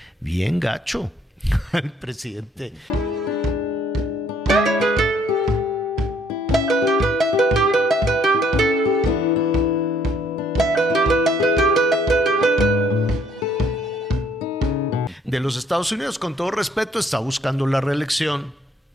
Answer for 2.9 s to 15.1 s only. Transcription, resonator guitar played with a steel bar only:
X:1
M:4/4
L:1/8
Q:"Swing" 1/4=118
K:Emix
V:1 name="Resonator guitar played with a steel bar"
E2 z4 (3[Ge] [Ec] [GB] | A2 z4 (3e B =G | (3B e B (3=G B e (3B G B A2 | z6 (3e B =G |
(3B e B (3=G B e (3B G B B2- | B4 z4 |]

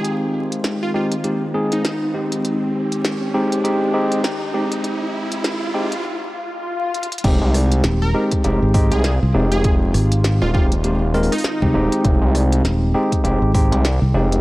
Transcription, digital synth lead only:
X:1
M:4/4
L:1/16
Q:"Swing 16ths" 1/4=100
K:Fm
V:1 name="Digital synth lead"
A z4 F F z4 E4- E- | E z12 z3 | z16 | z4 z B2 z4 A2 z2 A- |
A z4 F F z4 E4- E- | E z12 z3 |]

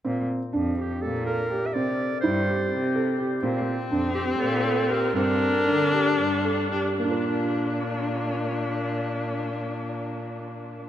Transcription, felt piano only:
X:1
M:7/8
L:1/8
Q:1/4=119
K:Bb
V:1 name="Felt piano"
C2 D G2 A G | C2 =E G2 A G | C2 D G2 A G | C2 D G2 A G |
[B,DFB]6- [B,DFB]- | [B,DFB]6- [B,DFB] |]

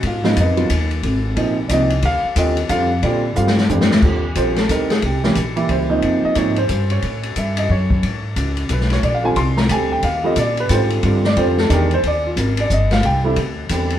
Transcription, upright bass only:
X:1
M:3/4
L:1/8
Q:"Swing" 1/4=180
K:Eb
V:1 name="Upright bass" clef=bass
A,,2 F,,2 E,,2 | A,,,2 B,,,2 C,,2 | D,, z E,,2 F,,2 | B,,2 G,,2 F,,2 |
E,,2 B,,,2 D,,2 | C,,2 B,,,2 _D,,2 | F,, z A,,2 G,,2 | =A,,2 G,,2 _G,,2 |
A,,2 _D,,2 _C,,2 | B,,,2 C,,2 D,,2 | E,,2 B,,2 A,,2 | G,,2 F,,2 _F,,2 |
E,,2 A,,,2 G,,,2 | C,,2 D,,2 =E,,2 |]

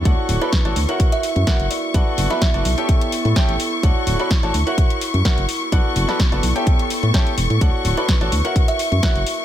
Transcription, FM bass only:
X:1
M:4/4
L:1/16
Q:"Swing 16ths" 1/4=127
K:D
V:1 name="FM bass" clef=bass
D,, z D,,, z2 A,,, D,, z4 F,, z F,,, z2 | B,,, z F,,, z2 F,,, B,,, z4 A,, z A,,, z2 | D,, z D,,, z2 A,,, D,, z4 F,, z F,,, z2 | B,,, z F,,, z2 F,,, B,,, z4 A,, z2 E,,, A,, |
D,, z D,,, z2 A,,, D,, z4 F,, z F,,, z2 |]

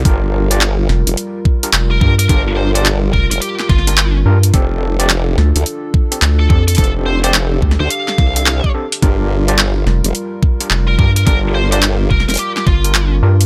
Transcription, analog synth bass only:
X:1
M:4/4
L:1/8
Q:"Swing 16ths" 1/4=107
K:Gm
V:1 name="Analog synth bass" clef=bass
z3 F,,, z2 F,,, G,, | z3 F,,, z G,,,2 G,, | z3 D,, z2 D,, F,, | z3 D,, z4 |
z3 F,,, z2 F,,, G,, | z3 F,,, z G,,,2 G,, |]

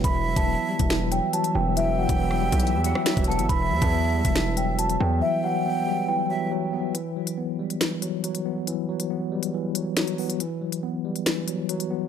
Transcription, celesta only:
X:1
M:4/4
L:1/16
Q:1/4=139
K:Em
V:1 name="Celesta"
b3 a6- a g2 a2 g2 | e2 f6 g6 a2 | b3 a6- a g2 a2 g2 | e2 f6 g8 |
z16 | z16 | z16 |]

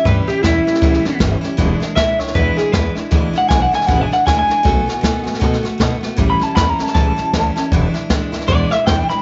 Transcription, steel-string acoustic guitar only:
X:1
M:4/4
L:1/8
Q:"Swing" 1/4=156
K:Emix
V:1 name="Steel-string acoustic guitar"
[A,,E,=G,CE] [G,CE] [E,G,CE] [G,CE] [A,,E,G,CE] [G,CE] [E,G,CE] [G,CE] | [E,,B,,E,G,DE] [E,G,DE] [E,G,DE] [E,G,DE] [E,,B,,E,G,DE] [E,G,DE] [E,G,DE] [E,G,DE] | [E,,B,,E,G,DE] [E,G,DE] [E,G,DE] [E,G,DE] [E,,B,,E,G,DE] [E,G,DE] [E,G,DE] [E,G,DE] | [B,,^D,A,B,F] [A,B,F] [D,A,B,F] [A,B,F] [B,,D,A,B,F] [A,B,F] [D,A,B,F] [A,B,F] |
[A,,E,=G,CE] [G,CE] [E,G,CE] [G,CE] [A,,E,G,CE] [G,CE] [E,G,CE] [G,CE] | [E,,B,,E,G,DE] [E,G,DE] [E,G,DE] [E,G,DE] [E,,B,,E,G,DE] [E,G,DE] [E,G,DE] [E,G,DE] |]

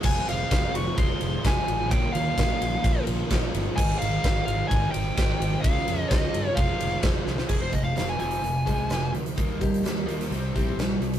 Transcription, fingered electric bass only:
X:1
M:4/4
L:1/8
Q:1/4=129
K:Fm
V:1 name="Fingered electric bass" clef=bass
F,,, F,,, F,,, F,,, F,,, F,,, F,,, =A,,, | B,,, E,, B,,, B,,, B,,, B,,, B,,, G,,, | A,,, A,,, A,,, A,,, A,,, A,,, A,,, A,,, | D,, F,, D,, G,, F,,, F,,, F,,, C,, |
F,,,2 F,,, F,,, F,,, C,, F,,, =D,, | E,, E,, E,, E,, C,, B,,, B,,, C,, |]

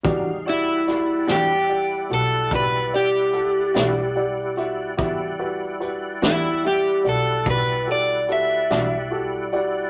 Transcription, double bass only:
X:1
M:12/8
L:1/8
Q:3/8=49
K:Em
V:1 name="Double bass" clef=bass
E,,3 E,,2 B,,, B,,,3 B,,,3 | E,,3 E,,2 B,,, B,,,3 B,,,3 |]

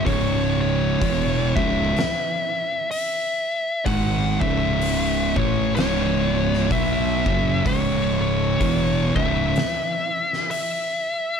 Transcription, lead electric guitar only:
X:1
M:4/4
L:1/8
Q:"Swing" 1/4=63
K:C#m
V:1 name="Lead electric guitar"
c c2 e3 e2 | f e2 c c2 e2 | c c2 e3 e2 |]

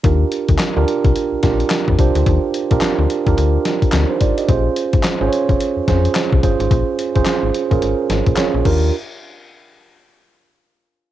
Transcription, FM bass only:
X:1
M:4/4
L:1/16
Q:"Swing 16ths" 1/4=108
K:Eb
V:1 name="FM bass" clef=bass
E,,2 z D,, z D,, z C,, z B,,, B,,,2 z F,, C,, D,, | E,, z2 B,,, z D,, z E,, D,,2 z2 D,, z A,,, z | B,,,2 z A,,, z A,,, z F,,, z F,, F,,2 z C,, G,,, A,,, | B,,, z2 F,,, z A,,, z B,,, A,,, z A,,, B,,, z B,,, E,,2 |
z16 |]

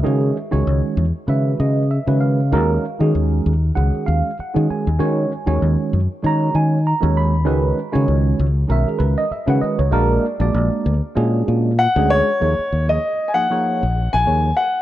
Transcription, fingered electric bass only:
X:1
M:4/4
L:1/16
Q:"Swing 16ths" 1/4=97
K:Ebphr
V:1 name="Fingered electric bass" clef=bass
D,2 z D,, D,, z F,, z D,2 D,3 D,3 | E,,2 z E, E,,2 E,,2 D,, z E,, z2 E, z E,, | E,2 z E,, E,, z G,, z E,2 E,3 E,,3 | D,,2 z D, D,,2 D,,2 C,, z D,, z2 D, z D,, |
B,,,2 z B,,, B,,, z =D,, z B,,2 B,,3 D,,2 z | [K:Ebm] E,, z E,,2 z4 z B,,,2 B,,, E,,2 z2 |]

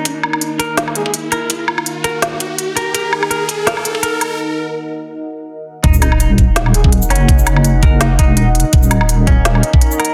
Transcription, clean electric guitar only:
X:1
M:4/4
L:1/8
Q:"Swing 16ths" 1/4=166
K:Ebm
V:1 name="Clean electric guitar"
z3 B z3 B | z3 B z3 B | B z B z B z B z | z8 |
E E E z4 D- | D3 B E E E z | z3 D4 B |]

